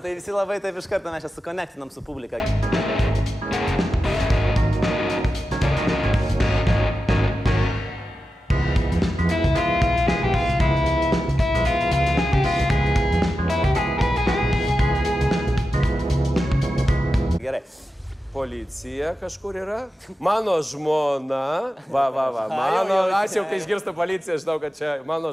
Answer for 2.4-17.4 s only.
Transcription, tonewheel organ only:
2.63 E3 G#3 A#3 C#4
3.41 E3 G#3 A#3 C#4
3.78 D#4 G#4
3.94 A#3 E4
4.20 G#3 C#4
4.30 D#3 F#3 A#3 C#4
4.57 D#3 F#3 A#3 D#4
5.52 D#3 F#3 A#3 C#4
5.78 D#3 F#3 A#3 D#4
6.04 D#3 F#3 A#3 C#4
6.41 D#3 F#3 A#3 C#4
6.67 D#3 F#3 A#3 C#4
7.09 D#3 F#3 A#3 C#4
7.45 D#3 F#3 A#3 C#4
8.50 F3 G#3 B3 E4
9.18 F3 G#3 B3 E4
9.55 F3 G#3 B3 E4
10.08 F3 G#3 B3 E4
10.60 F3 G#3 B3 E4
11.55 F3 G#3 B3 E4
12.44 F3 G#3 B3 E4
12.71 F3 G#3 B3 E4
13.38 F3 G#3 B3 C#4
13.75 F3 G#3 B3 E4
14.27 F3 G#3 B3 E4
14.80 F3 G#3 B3 E4
15.74 F3 G#3 B3 D#4
15.80 E4
16.37 C#5
16.62 F3 G#3 B3 E4
16.89 F3 G#3 B3 E4

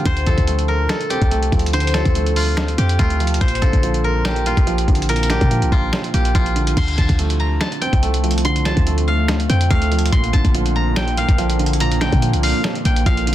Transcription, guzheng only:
Already playing: F4 G4 A#4
0.06 C5
0.27 A4
0.68 A#4
0.89 A4
1.10 G4
1.73 C5
1.94 A4
2.36 F4
2.78 G4
2.99 F4
3.41 C5
3.62 A4
4.04 A#4
4.25 G4
4.47 F4
5.09 A#4
5.30 G4
5.72 F4
6.14 G4
6.35 F4
6.78 C6
6.98 A5
7.40 A#5
7.61 A5
7.81 G5
8.45 C6
8.65 A5
9.08 F5
9.49 G5
9.70 F5
10.12 C6
10.33 A5
10.76 A#5
10.96 G5
11.18 F5
11.81 A#5
12.01 G5
12.43 F5
12.85 G5
13.06 F5

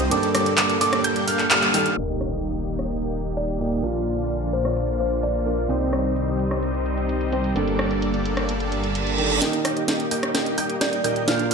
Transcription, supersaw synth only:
0.12 G3 A#3 D4 A4 D5
0.35 G3 A#3 D4 A4 D5
0.58 G3 A#3 D4 A4 D5
0.81 G3 A#3 D4 A4 D5
1.05 G3 A#3 D4 A4 G5
1.28 G3 A#3 D4 A4 F5
1.51 G3 A#3 D4 A4 F5
1.74 G3 A#3 D4 A4 F5
1.97 A#3 D#4 D#5
3.83 A#3 D4 F4 D5 F5
5.70 G3 C4 D#4 C5 D#5
7.56 G3 A#3 D4 A4 D5
9.42 A#3 D#4 G4 D#5 G5
9.65 A#3 D#4 G4 D#5 G5
9.88 A#3 D#4 G4 D#5 G5
10.11 A#3 D#4 G4 D#5 G5
10.35 A#3 D#4 G4 D#5 G5
10.58 A#3 D#4 G4 D#5 G5
10.81 A#3 D#4 G4 D#5 G5
11.04 A#3 D#4 G4 D#5 G5
11.28 A#3 D4 F4 D5 F5

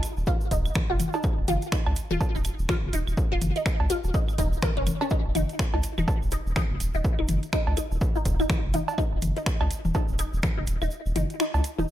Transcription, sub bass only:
0.17 D#1
0.51 D#1
0.90 F1
1.38 D#1
1.48 F#1
1.86 C#2
2.11 D#1
2.35 D#1
2.59 D#1
2.83 F#1
2.93 D#1
3.07 D#1
3.32 D#1
3.42 F#1
3.80 C#2
4.04 D#1
4.38 D#1
4.77 F1
5.25 D#1
5.35 F#1
5.74 C#2
5.98 D#1
6.22 D#1
6.46 D#1
6.70 F#1
6.80 D#1
6.95 D#1
7.19 D#1
7.29 F#1
7.67 C#2
7.91 D#1
8.25 D#1
8.64 F1
9.12 D#1
9.22 F#1
9.61 C#2
9.85 D#1
10.09 D#1
10.33 D#1
10.57 F#1
10.67 D#1
10.82 D#1
11.06 D#1
11.16 F#1
11.54 C#2
11.79 D#1

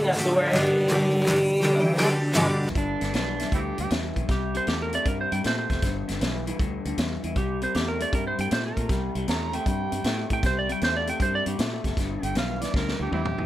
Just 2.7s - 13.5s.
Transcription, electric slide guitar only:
2.78 D4
3.16 D4
4.31 G4
4.57 C5
4.68 G4
4.82 A#4
4.95 D5
5.08 A#4
5.21 C5
5.32 G5
5.47 C5
5.59 C5
7.38 G4
7.64 C5
7.76 G4
7.88 A#4
8.02 D5
8.15 A#4
8.27 C5
8.41 G5
8.53 C5
8.66 A#4
10.33 G5
10.46 C5
10.59 D5
10.72 G5
10.84 C5
10.97 D5
11.10 G5
11.22 C5
11.35 D5
11.48 G4

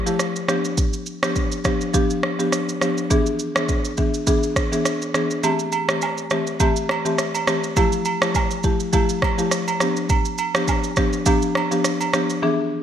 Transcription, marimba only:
0.06 F3 A3 E4 G4
0.48 F3 B3 D4 G4
1.22 F3 B3 D4 G4
1.65 F3 B3 D4 G4
1.94 F3 B3 D4 G4
2.39 F3 B3 D4 G4
2.81 F3 B3 D4 G4
3.10 E3 B3 D4 G#4
3.55 E3 B3 D4 G#4
3.98 E3 B3 D4 G#4
4.27 E3 B3 D4 G#4
4.72 E3 B3 D4 G#4
5.14 E3 B3 D4 G#4
5.43 E3 A3 C4 G4
5.88 E3 A3 C4 G4
6.31 E3 A3 C4 G4
6.60 E3 A3 C4 G4
7.05 E3 A3 C4 G4
7.47 E3 A3 C4 G4
7.76 F3 A3 E4 G4
8.22 F3 A3 E4 G4
8.64 F3 A3 E4 G4
8.93 F3 A3 E4 G4
9.38 F3 A3 E4 G4
9.80 F3 B3 D4 G4
10.55 F3 B3 D4 G4
10.97 F3 B3 D4 G4
11.26 F3 B3 D4 G4
11.71 F3 B3 D4 G4
12.13 F3 B3 D4 G4
12.42 E3 B3 D4 G#4

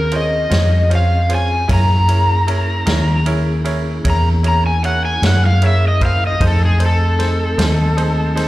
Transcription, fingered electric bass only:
Already playing: D#2
0.51 F2
1.69 F#2
2.87 D#2
4.04 E2
5.22 F#2
6.41 F2
7.58 D#2

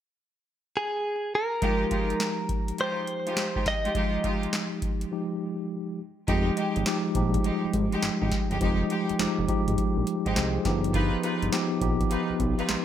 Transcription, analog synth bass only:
6.28 F1
6.76 G#1
7.15 A#1
7.64 G#1
7.74 G#1
8.03 G#1
8.22 G#1
8.51 G1
8.61 F1
9.10 F1
9.20 F1
9.39 F1
9.68 G#1
9.97 A#1
10.26 G#1
10.36 C2
10.65 G1
11.42 G1
11.82 A#1
12.30 B1
12.40 B1
12.69 A#1

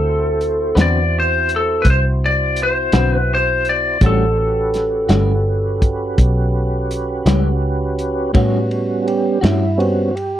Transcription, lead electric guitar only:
Already playing: A4
0.81 D5
1.20 C5
1.56 A4
1.82 B4
1.90 C5
2.26 D5
2.63 C5
3.13 B4
3.35 C5
3.69 D5
4.06 A4

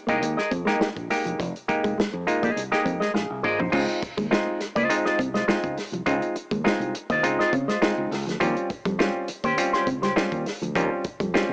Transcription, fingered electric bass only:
0.09 C2
0.22 D#2
0.52 F2
0.81 muted fingered electric bass stroke
0.97 A#1
1.26 E1
1.40 F1
1.84 F1
1.98 muted fingered electric bass stroke
2.14 F2
2.43 A#1
2.56 C2
2.86 F2
3.14 A#1
3.30 C2
3.59 A#1
3.73 C#2
4.18 D#2
4.61 muted fingered electric bass stroke
4.76 C#2
5.19 C2
5.48 muted fingered electric bass stroke
5.64 C#2
5.92 C2
6.07 C#2
6.52 D#2
6.80 C2
7.10 D#2
7.24 C#2
7.53 C#3
7.98 C#2
8.11 C#2
8.27 D2
8.41 D#2
8.86 F2
9.29 muted fingered electric bass stroke
9.44 D#2
9.87 C#2
10.17 muted fingered electric bass stroke
10.32 D#2
10.62 D2
10.76 D#2
11.20 F2
11.49 C#2

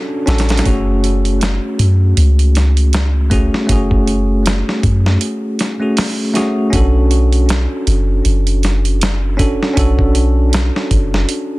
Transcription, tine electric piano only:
Already playing: C#4 D4 F#4 A4
0.26 C#4 D4 F#4 A4
0.63 A3 C#4 F#4
0.69 G#4
3.30 A3 C#4 F#4 G#4
3.67 A3 C#4 F#4
3.72 G#4
5.80 A3 C#4 F#4 G#4
6.34 A3 C#4 F#4 G#4
6.70 C#4 D4 F#4
6.76 A4
9.37 C#4 D4 F#4 A4
9.74 C#4 D4 F#4
9.79 A4

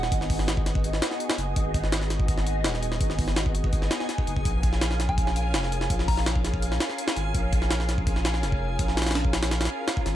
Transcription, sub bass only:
Already playing: D#1
0.12 G#1
1.38 F#1
1.56 G#1
2.65 D#1
3.01 G#1
4.27 F#1
4.45 A#1
5.54 F1
5.90 A#1
7.17 G#1
7.35 A#1
8.43 F1
8.79 A#1
10.06 G#1

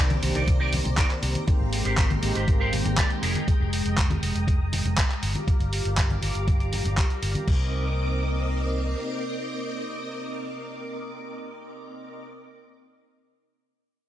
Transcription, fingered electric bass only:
Already playing: C2
0.23 C2
0.35 C2
0.85 C2
1.23 C2
1.48 muted fingered electric bass stroke
1.60 G#1
1.85 G#1
2.23 G#1
2.35 G#1
2.85 G#1
3.23 F1
3.48 muted fingered electric bass stroke
3.60 F1
3.85 F1
4.23 F1
4.35 F1
4.85 F1
5.23 G1
5.48 muted fingered electric bass stroke
5.60 G1
5.85 G1
6.23 G1
6.35 G1
6.85 G1
7.23 G1
7.48 C2

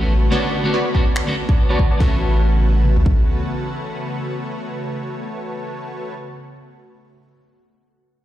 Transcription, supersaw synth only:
Already playing: A3 F#4 B4 C#5 A5
0.32 B3 F#4 C#5 D5 A5
0.74 B3 F#4 C#5 D5 B5
0.95 B3 F#4 C#5 D5 A5
1.49 B3 F#4 C#5 D5 A5
1.70 B3 F#4 C#5 D5 A5
1.91 B3 F#4 C#5 D5 A5
2.00 A3 F#4 B4 C#5 A5

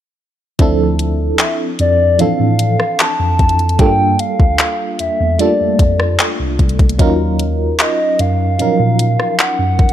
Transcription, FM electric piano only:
0.59 F3 C4 D4 E4 A4
2.19 E3 F3 C4 D4 A4
3.79 G3 A3 D4 F4 A4
3.86 A#3
5.39 G3 A3 D4 F4 A4
5.46 A#3
6.98 F#3 C#4 D#4 F4 A#4
8.59 F3 F#3 C#4 D#4 A#4

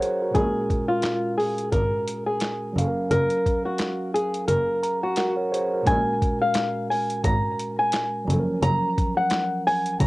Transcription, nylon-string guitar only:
0.35 G#4
0.88 F4
1.38 G#4
1.72 A#4
2.26 G#4
3.11 A#4
3.65 F#4
4.14 G#4
4.48 A#4
5.03 F#4
5.87 G#5
6.41 F5
6.90 G#5
7.24 A#5
7.79 G#5
8.63 A#5
9.17 F#5
9.67 G#5
10.01 A#5

